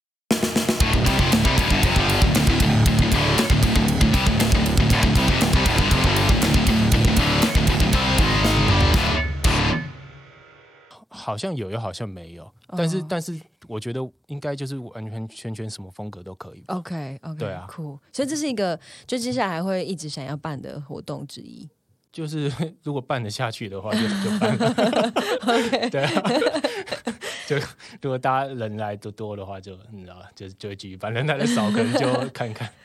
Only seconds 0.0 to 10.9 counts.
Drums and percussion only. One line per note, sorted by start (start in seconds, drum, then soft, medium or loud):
0.31 snare medium
0.43 snare medium
0.56 snare medium
0.69 snare loud
0.80 kick loud
0.80 ride loud
0.93 kick medium
1.06 kick medium
1.06 snare soft
1.06 ride medium
1.19 kick medium
1.32 snare loud
1.32 ride loud
1.45 kick loud
1.58 kick medium
1.58 ride medium
1.70 kick medium
1.83 kick loud
1.83 ride loud
1.96 kick medium
2.10 ride medium
2.22 kick medium
2.35 snare loud
2.35 ride loud
2.47 kick loud
2.60 kick medium
2.60 ride medium
2.86 kick loud
2.86 ride loud
2.99 kick medium
3.12 kick medium
3.12 ride medium
3.38 snare loud
3.38 ride loud
3.50 kick medium
3.63 kick medium
3.63 ride medium
3.76 kick medium
3.88 ride loud
4.01 kick medium
4.14 kick medium
4.14 ride medium
4.27 kick medium
4.40 snare loud
4.40 ride loud
4.52 kick medium
4.66 ride medium
4.77 kick loud
4.90 kick loud
4.90 ride loud
5.03 kick medium
5.15 kick medium
5.15 snare soft
5.15 ride medium
5.28 kick medium
5.41 snare loud
5.41 ride loud
5.53 kick loud
5.66 kick medium
5.66 ride medium
5.78 kick medium
5.91 kick loud
5.91 ride loud
6.04 kick medium
6.16 ride medium
6.29 kick medium
6.42 snare loud
6.42 ride loud
6.54 kick medium
6.67 kick medium
6.67 ride medium
6.92 kick loud
6.92 ride loud
7.05 kick medium
7.16 kick medium
7.16 ride medium
7.42 snare loud
7.42 ride loud
7.55 kick medium
7.67 kick medium
7.67 ride medium
7.80 kick medium
7.93 kick loud
7.93 ride loud
8.18 kick loud
8.18 ride medium
8.45 snare medium
8.56 high tom medium
8.68 mid tom medium
8.81 floor tom loud
8.94 kick loud
8.94 snare medium
9.44 kick loud
9.44 crash medium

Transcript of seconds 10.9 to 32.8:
好像有，又好像没有。但是，但是我觉得应该就是完全全全什么风格都可以。OK，OK，对啊，酷。所以这是一个，就接下来还会一直想要办的活动之一。就是如果办得下去的话，就就办。OK， 对啊。就如果大家人来多多的话，就你知道，就就会继续办；人来的少，可能就看看。